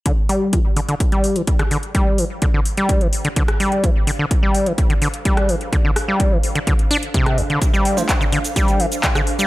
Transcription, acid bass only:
X:1
M:4/4
L:1/16
Q:1/4=127
K:Dm
V:1 name="Acid bass" clef=bass
D, z G,2 E, z D, D, z G,2 E, z D, D, z | G,2 E, z D, D, z G,2 E, z D, D, z G,2 | E, z D, D, z G,2 E, z D, D, z G,2 E, z | D, D, z G,2 E, z D, D, z D z C,2 D,, D, |
z G,2 E, z D, D, z G,2 E, z D, D, z G, |]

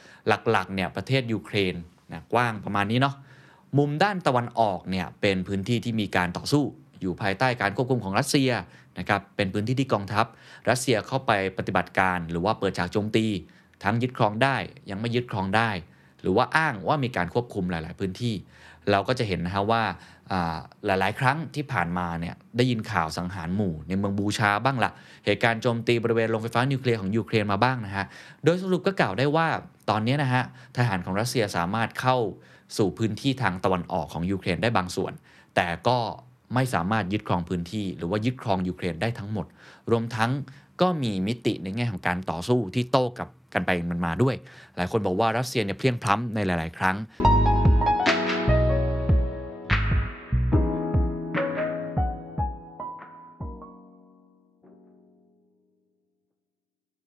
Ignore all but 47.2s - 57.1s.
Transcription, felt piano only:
X:1
M:4/4
L:1/8
Q:1/4=73
K:D#phr
V:1 name="Felt piano"
[F,B,DEG]2 [F,B,EG]4 z2 | [E,B,CDG]2 [E,B,CDB]4 z [F,A,CDA]- | [F,A,CDA]2 [F,A,CD=G^G]4 z2 |]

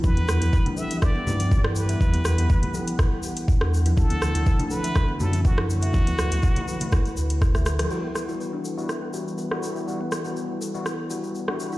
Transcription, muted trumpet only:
X:1
M:4/4
L:1/8
Q:"Swing 16ths" 1/4=122
K:Em
V:1 name="Muted trumpet"
B3 e d3 B- | B4- B z3 | A3 B2 A F F- | F6 z2 |
z8 | z8 |]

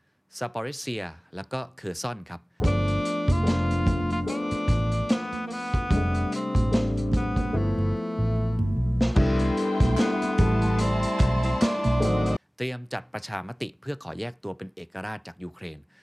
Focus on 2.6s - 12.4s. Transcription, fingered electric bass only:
X:1
M:4/4
L:1/16
Q:"Swing 16ths" 1/4=74
K:Gmix
V:1 name="Fingered electric bass" clef=bass
G,,,2 z F,,,4- F,,, z2 A,,,2 z4 | F,,,2 z A,,,4- A,,, G,,, G,,, z A,,,2 G,,, B,,,2 | C,,2 z B,,, z2 A,,,4 B,,,2 z B,,, A,,,2 |]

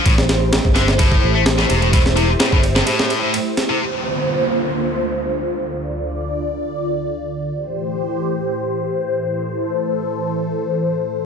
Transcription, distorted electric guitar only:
X:1
M:4/4
L:1/16
Q:1/4=128
K:Dm
V:1 name="Distorted electric guitar" clef=bass
A,, z4 z D, z A,,3 A, z A,, C, A,, | A,, z C, z A,, A,, z C, A,,3 A,, z3 C, | z16 | z16 |
z16 | z16 |]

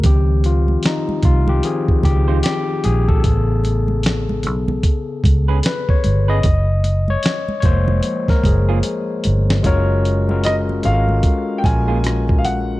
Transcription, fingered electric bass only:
X:1
M:4/4
L:1/8
Q:"Swing 16ths" 1/4=75
K:Db
V:1 name="Fingered electric bass" clef=bass
D,,2 z C,, z D,, z B,,, | =A,,,3 =B,,, z ^C,, z =G,,, | G,,,2 z F,,, z G,,, z =G,,, | G,,,3 A,,, z B,,,3 |]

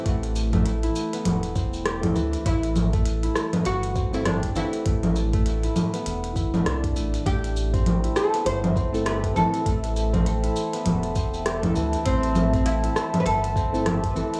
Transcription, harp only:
X:1
M:4/4
L:1/16
Q:"Swing 16ths" 1/4=100
K:Am
V:1 name="Harp"
A,3 A,2 E z B,3 C z G2 E,2 | A,3 A,2 E z B,3 C z G2 E,2 | A,3 A,2 E z B,3 E A, D z A, z | A,3 C z E z B,3 C z G2 E,2 |
A,3 C z E z B,3 C z G2 E,2 | A,3 C z E z B,3 C z G2 E,2 |]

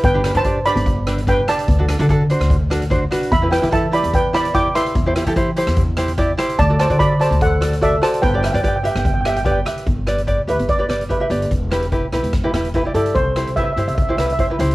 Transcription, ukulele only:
X:1
M:4/4
L:1/16
Q:"Swing 16ths" 1/4=147
K:G
V:1 name="Ukulele"
z [DGB] [DGB] [DGB] [DGd] z [DGB]2 z2 [DGB] z [DGB] z [DGB]2 | z [DFA] [DFA] [DFA] [DFA] z [DFc]2 z2 [DFA] z [DFc] z [DFB]2 | z [EGB] [EGB] [EGB] [EGA] z [EGB]2 z2 [EGd] z [EGd] z [EGB]2 | z [EGc] [EGc] [EGA] [EGc] z [EGc]2 z2 [EGc] z [EGd] z [EGc]2 |
z [FAd] [FAd] [FAd] [FAd] z [FAd]2 z2 [FAd] z [FAd] z [FAd]2 | z [GBd] [GBe] [GBd] [GBd] z [GBe]2 z2 [GBe] z [GBd] z [GBe]2 | z2 [GBd] z [GBd] z [GBe]2 z [GBd] [GBd] z [GBe] [GBe] [GBd]2 | z2 [EGB] z [EGB] z [EGB]2 z [EGB] [EGB] z [EGB] [EGd] [EGd]2 |
z2 [EGc] z [EGB] z [EGc]2 z [EGc] [EGB] z [EGc] [EGB] [EGc]2 |]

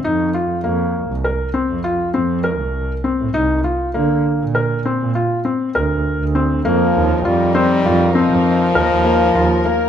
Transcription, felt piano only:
X:1
M:11/8
L:1/8
Q:1/4=100
K:Cdor
V:1 name="Felt piano"
E F B,2 B C F C B2 C | E F B,2 B C F C B2 C | B,2 F C F C2 B B, F B, |]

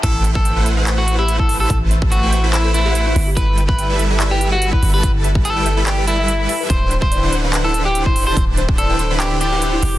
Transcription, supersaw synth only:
X:1
M:4/4
L:1/16
Q:"Swing 16ths" 1/4=144
K:Ador
V:1 name="Supersaw synth"
[A,EBcg]4- [A,EBcg] [A,EBcf]2 [A,EBcf]3 [A,EBcf]4- [A,EBcf] [A,EBca]- | [A,EBca]4- [A,EBca] [A,EBcg] z [A,EBcb]3 [A,EBca] [A,EBcf]3 z2 | [G,EABg]4- [G,EABg] [G,EABe]2 [G,EABe]3 [G,EABe]4- [G,EABe] [G,EABa]- | [G,EABa]4- [G,EABa] [G,EABg] z [G,EABb]3 [G,EABa] [G,EABe]4- [G,EABe] |
[D,DEBcg]4- [D,DEBcg] [D,DEBcf]2 [D,DEBcf]3 [D,DEBcf]4- [D,DEBcf] [D,DEBca]- | [D,DEBca]4- [D,DEBca] [D,DEBcg] z [D,DEBcb]3 [D,DEBca] [D,DEBcf]3 z2 |]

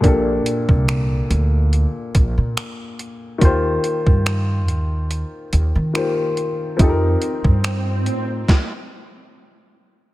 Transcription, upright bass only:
X:1
M:4/4
L:1/16
Q:"Swing 16ths" 1/4=71
K:Bb
V:1 name="Upright bass" clef=bass
B,,,2 z C,,3 D,,3 z B,,, B,, z4 | E,,2 z G,,3 E,,3 z E,, E, z4 | F,,2 z G,,3 A,,2 z8 |]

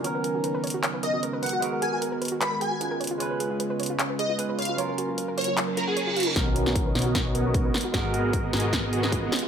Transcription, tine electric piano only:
X:1
M:4/4
L:1/8
Q:1/4=152
K:G#dor
V:1 name="Tine electric piano"
[D,B,CA]6 [G,B,FA]2 | [G,B,FA]6 [G,CEB]2 | [G,CEB]6 [G,CEB]2 | [F,CEA]6 z2 |
[D,B,CA]6 [G,B,FA]2 | [G,B,FA]6 [G,CEB]2 |]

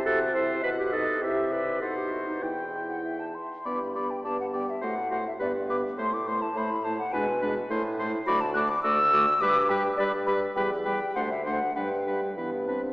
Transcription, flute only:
X:1
M:2/4
L:1/16
Q:1/4=103
K:Em
V:1 name="Flute"
e4 ^d2 z2 | e4 f4 | g2 g f e a c'2 | [K:G] b2 b g a f g e |
f2 f e d2 d'2 | c' d' c' a b2 a f | ^g2 z6 | b a f' d' e'4 |
d'2 g2 d2 b2 | g2 g2 f e f2 | g4 z4 |]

